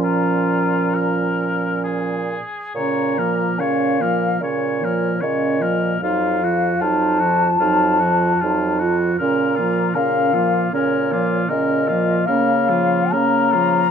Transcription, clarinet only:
0.00 2.42 C#4 soft
2.76 3.19 C#4 soft
3.18 3.61 A#3 soft
3.59 4.02 C#4 soft
4.00 4.41 A#3 soft
4.41 4.83 C#4 soft
4.82 5.23 A#3 soft
5.22 5.64 C#4 soft
5.63 6.01 A#3 soft
6.02 6.44 D#4 soft
6.42 6.84 F4 soft
6.82 7.23 D#4 soft
7.21 7.61 F4 soft
7.61 8.03 D#4 soft
8.01 8.44 F4 soft
8.42 8.83 D#4 soft
8.82 9.20 F4 soft
9.20 9.59 C#4 soft
9.58 9.97 A#3 soft
9.96 10.35 C#4 soft
10.34 10.73 A#3 soft
10.73 11.13 C#4 soft
11.12 11.53 A#3 soft
11.52 11.91 C#4 soft
11.89 12.28 A#3 soft
12.29 12.72 C#4 soft
12.71 13.15 A#3 soft
13.13 13.56 C#4 soft
13.54 13.91 A#3 soft

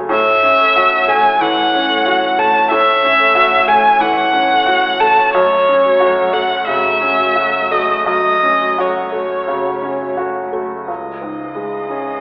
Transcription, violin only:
0.11 1.10 E5 loud
1.08 1.42 G#5 loud
1.41 2.40 F#5 medium
2.39 2.70 A5 loud
2.71 3.70 E5 loud
3.68 4.02 G#5 loud
4.01 5.02 F#5 loud
5.00 5.33 A5 loud
5.34 6.34 C#5 loud
6.33 6.67 F#5 medium
6.67 7.73 E5 loud
7.72 8.06 D#5 medium
8.07 8.81 D#5 medium
8.80 10.19 C#5 medium
10.89 12.20 D#5 soft

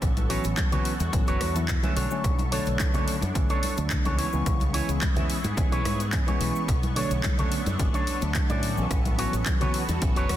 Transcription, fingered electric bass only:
0.02 0.36 A1 loud
0.45 0.53 A1 medium
1.00 1.08 E2 medium
1.13 1.22 A1 medium
1.28 1.36 F#1 medium
1.41 1.75 E2 medium
1.97 2.06 B1 loud
2.24 2.58 B1 loud
2.67 2.75 B1 medium
3.23 3.31 F#2 loud
3.35 3.45 A1 medium
3.78 3.95 D2 medium
4.06 4.23 C#2 medium
4.33 4.42 C#2 medium
4.46 4.80 C#2 medium
4.89 4.97 C#2 medium
5.44 5.53 G#2 medium
5.57 5.67 C#2 loud
5.72 5.80 B1 medium
5.85 6.19 G#2 medium
6.41 6.50 B1 medium
6.68 7.02 B1 medium
7.11 7.19 B1 medium
7.67 7.75 F#2 medium
7.80 7.89 A1 medium
8.22 8.39 D2 medium
8.50 8.79 A2 medium
8.78 8.86 B1 medium
8.91 9.25 A1 medium
9.33 9.42 A1 medium
9.89 9.97 E2 medium
10.02 10.11 A1 loud
10.17 10.25 F#1 medium
10.30 10.37 E2 medium

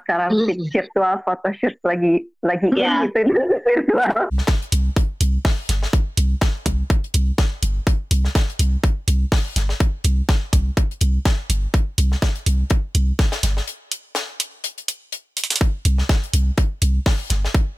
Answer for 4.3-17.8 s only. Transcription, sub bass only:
4.30 4.41 C2 medium
4.72 4.90 C2 medium
5.21 5.38 C2 medium
5.69 5.86 G1 medium
6.17 6.35 C2 medium
6.66 6.83 C2 medium
7.14 7.32 C2 medium
7.63 7.80 G1 medium
8.11 8.28 C2 medium
8.59 8.77 C2 medium
9.08 9.25 C2 loud
9.56 9.73 G1 medium
10.04 10.22 C2 loud
10.53 10.70 C2 medium
11.01 11.19 C2 medium
11.50 11.67 G1 medium
11.98 12.15 C2 loud
12.46 12.64 C2 medium
12.95 13.12 C2 medium
13.43 13.61 G1 medium
15.85 16.03 C2 loud
16.33 16.51 C2 medium
16.82 16.99 C2 medium
17.30 17.48 G1 medium

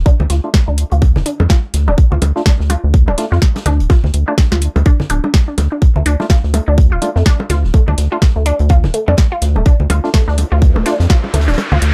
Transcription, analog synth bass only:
0.20 0.27 D2 loud
0.30 0.40 D2 medium
0.68 0.84 D2 medium
0.92 1.17 D2 medium
1.16 1.23 D1 medium
1.40 1.47 F2 medium
1.74 1.89 D2 medium
1.88 1.95 D1 medium
2.12 2.19 D2 loud
2.22 2.32 D2 medium
2.60 2.76 D2 medium
2.84 3.09 D2 loud
3.08 3.15 D1 medium
3.32 3.39 F2 loud
3.66 3.81 D2 medium
3.80 3.87 D1 medium
4.04 4.11 D2 loud
4.14 4.24 D2 medium
4.52 4.68 D2 medium
4.76 4.83 D2 loud
5.10 5.20 D1 loud
5.58 5.68 D2 medium
5.96 6.03 D2 medium
6.06 6.16 D2 medium
6.44 6.60 D2 medium
6.68 6.93 D2 medium
6.92 6.99 D1 medium
7.16 7.23 F2 loud
7.50 7.65 D2 medium
7.64 7.71 D1 medium
7.88 7.95 D2 loud
7.98 8.08 D2 medium
8.36 8.52 D2 medium
8.60 8.85 D2 medium
8.84 8.91 D1 medium
9.08 9.15 F2 loud
9.42 9.57 D2 medium
9.56 9.63 D1 medium
9.80 9.87 D2 medium
9.90 10.00 D2 medium
10.28 10.44 D2 medium
10.52 10.77 D2 medium
10.76 10.83 D1 medium
11.00 11.07 F2 medium
11.34 11.49 D2 medium
11.48 11.55 D1 medium
11.72 11.79 D2 loud
11.82 11.92 D2 medium

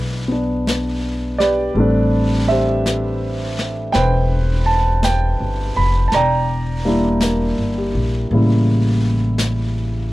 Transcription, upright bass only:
0.00 1.71 B1 medium
1.75 3.90 A1 medium
3.95 5.36 E1 medium
5.40 5.74 G1 soft
5.77 6.10 F1 medium
6.13 7.54 E1 medium
7.58 7.92 G1 soft
7.94 8.28 A#1 medium
8.31 10.12 A1 medium

